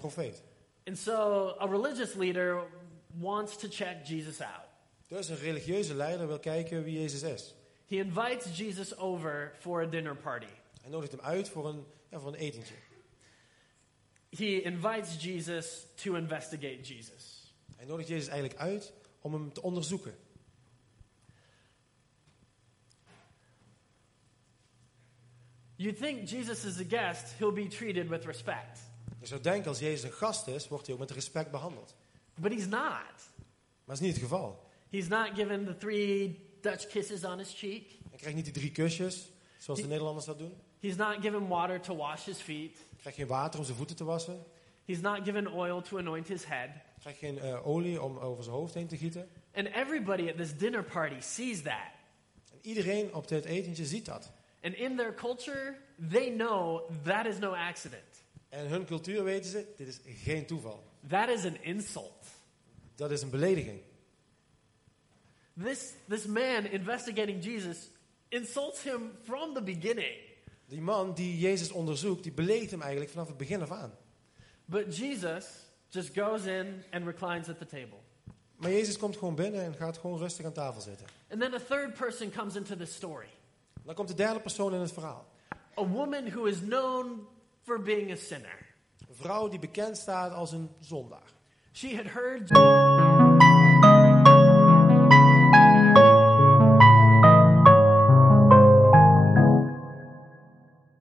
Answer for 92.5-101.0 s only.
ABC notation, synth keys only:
X:1
M:4/4
L:1/8
Q:1/4=141
K:C#m
V:1 name="Synth keys" clef=bass
C, C, E, B, C, C, G, G, | C, C, E, B, C, C, G, G, | A,, A,, C, A, A,, A,, E, E, | G,, G,, ^B,, G, G,, G,, D, D, |
[C,E,G,B,] z6 z |]